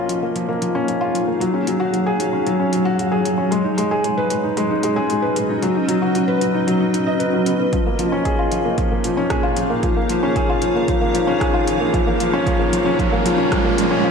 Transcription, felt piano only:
Already playing: F3 A#3 C#4 F4
0.09 F3
0.23 A#3
0.36 F3
0.49 A#3
0.62 F3
0.75 C#4
0.88 F3
1.01 F4
1.14 F3
1.27 A#3
1.40 F#3
1.54 C#4
1.67 F#3
1.80 F#4
1.93 F#3
2.06 G#4
2.20 F#3
2.33 C#4
2.46 F#3
2.60 C#4
2.72 F#3
2.85 F#4
2.99 F#3
3.12 G#4
3.25 F#3
3.38 C#4
3.51 G#3
3.64 D#4
3.78 G#3
3.91 G#4
4.04 G#3
4.18 B4
4.31 G#3
4.43 D#4
4.57 G#3
4.70 D#4
4.83 G#3
4.96 G#4
5.09 G#3
5.22 B4
5.36 G#3
5.49 D#4
5.62 F#3
5.75 D#4
5.88 F#3
6.02 F#4
6.15 F#3
6.28 B4
6.41 F#3
6.54 D#4
6.67 F#3
6.80 D#4
6.93 D#4
7.07 D#5
7.20 B4
7.33 F#3
7.46 B3
7.59 B3
7.73 F3
7.86 A#3
7.99 F3
8.12 C#4
8.25 G#4
8.39 F4
8.52 F3
8.65 A#3
8.78 F3
8.91 A#3
9.04 F3
9.17 C#4
9.30 G#4
9.43 F4
9.57 F3
9.70 A#3
9.83 F3
9.96 A#3
10.10 F3
10.23 C#4
10.36 G#4
10.49 F4
10.63 F3
10.76 A#3
10.88 F3
11.01 A#3
11.14 F3
11.27 C#4
11.40 G#4
11.54 F4
11.67 F3
11.80 A#3
11.93 F3
12.07 A#3
12.20 F3
12.33 C#4
12.46 F3
12.59 A#3
12.73 F3
12.86 C#4
12.99 F3
13.12 A#3
13.25 F3
13.38 C#4
13.52 F3
13.65 A#3
13.78 F3
13.91 C#4
14.04 F3

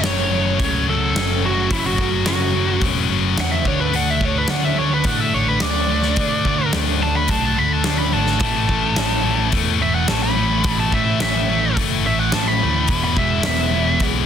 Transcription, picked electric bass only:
0.05 F#1
0.59 C#2
0.87 C#2
1.14 F#1
1.71 F#1
1.98 F#1
2.26 F#1
2.81 E1
3.10 F#1
3.38 E2
3.65 D2
3.93 D2
4.21 D2
4.50 D2
5.04 A2
5.33 A1
5.62 D2
6.17 D2
6.44 D2
6.74 D2
7.29 B1
7.58 D2
7.86 D2
8.14 G#1
8.40 A1
8.68 A1
8.98 A1
9.52 E2
9.80 E1
10.10 A1
10.64 A1
10.92 A1
11.21 A1
11.77 F#1
12.07 A1
12.35 A1
12.63 D2
12.88 E1
13.17 E1
13.47 E1
14.00 B1

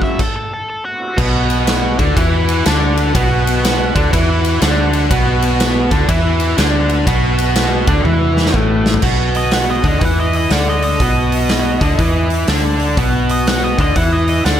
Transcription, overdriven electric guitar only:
Already playing: F#2 C#3 F#3
1.18 B2 B3
1.98 D3 D4
2.16 E3 E4
2.65 D3 D4
3.14 B2 B3
3.95 D3 D4
4.12 E3 E4
4.62 D3 D4
5.10 B2 B3
5.91 D3 D4
6.08 E3 E4
6.57 D3 D4
7.06 B2 B3
7.88 D3 D4
8.05 E3 E4
8.54 A2 A3
9.02 B2 B3
9.84 D3 D4
10.01 E3 E4
10.51 D3 D4
11.01 B2 B3
11.81 D3 D4
11.99 E3 E4
12.48 D3 D4
12.97 B2 B3
13.78 D3 D4
13.96 E3 E4
14.45 D3 D4

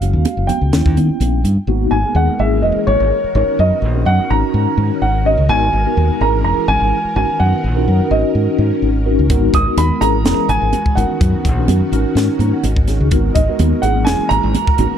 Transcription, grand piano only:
Already playing: F5
0.47 G5
1.91 G#5
2.16 F#5
2.40 E5
2.62 D#5
2.87 C#5
3.36 C#5
3.60 D#5
4.06 F#5
4.30 A#5
5.02 F#5
5.26 D#5
5.49 G#5
6.21 A#5
6.44 A#5
6.68 G#5
7.16 G#5
7.40 F#5
8.11 D#5
9.55 D#6
9.78 B5
10.01 A#5
10.49 G#5
10.95 F#5
13.35 D#5
13.82 F#5
14.05 G#5
14.29 A#5

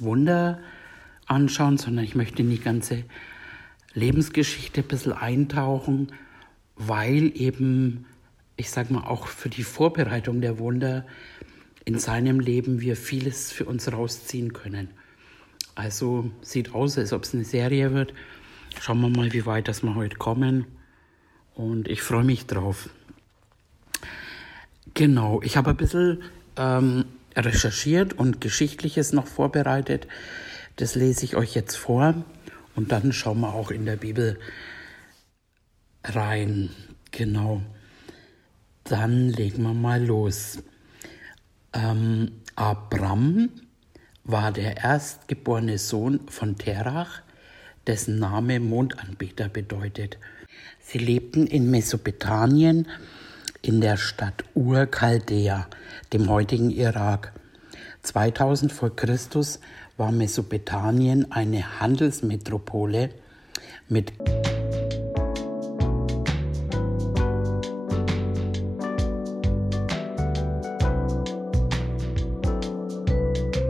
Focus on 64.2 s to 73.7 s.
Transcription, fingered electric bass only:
64.28 A1
65.81 B1
66.28 D2
66.73 G#1
67.18 G1
67.91 F#1
69.45 G1
69.91 muted fingered electric bass stroke
70.18 D2
70.81 C2
71.55 B1
73.08 C2
73.55 C2

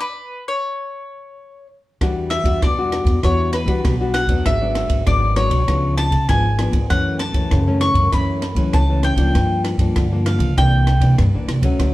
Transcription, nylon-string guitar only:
2.01 E3 G3 D4 F#4
2.44 G3 D4 F#4
2.62 B2
2.78 G3 D4 F#4
3.23 E3 G3 D4 F#4
3.68 G3 D4 F#4
3.84 B2
4.00 G3 D4 F#4
4.29 F#3 B3 D4
4.45 G#2
4.62 F#3 B3 D4
5.07 G#2 F#3 B3 D4
5.36 F#3 B3 D4
5.68 C#3 F3 B3 D4
6.28 G#2 F3 B3 D4
6.59 F3 B3 D4
6.90 F#2 E3 A3 C#4
7.34 E3 A3 C#4
7.51 C#3
7.67 E3 A3 C#4
8.13 F#2 E3 A3 C#4
8.57 E3 A3 C#4
8.74 C#3
8.89 E3 A3 C#4
9.18 F3 A#3 D4
9.35 G2
9.79 F3 A#3 D4
9.96 D3
10.12 F3 A#3 D4
10.57 C3 E3 A#3 D4
11.01 E3 A#3 D4
11.18 G2
11.35 E3 A#3 D4
11.63 F#3 A3 C#4
11.79 D3

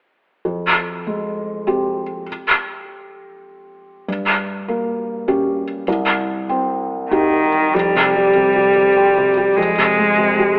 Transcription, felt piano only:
0.45 F2
1.07 G#3
1.67 C4 G4
4.08 G2
4.68 A#3
5.28 C#4 G4
5.88 C2
6.49 C4
7.11 D#4 G4
7.75 F2
7.95 C3
8.16 G3
8.36 C3
8.56 G4
8.76 C3
8.96 C4
9.18 C3
9.37 G4
9.58 F2
9.78 C3
9.99 G#3
10.18 C3
10.39 G4

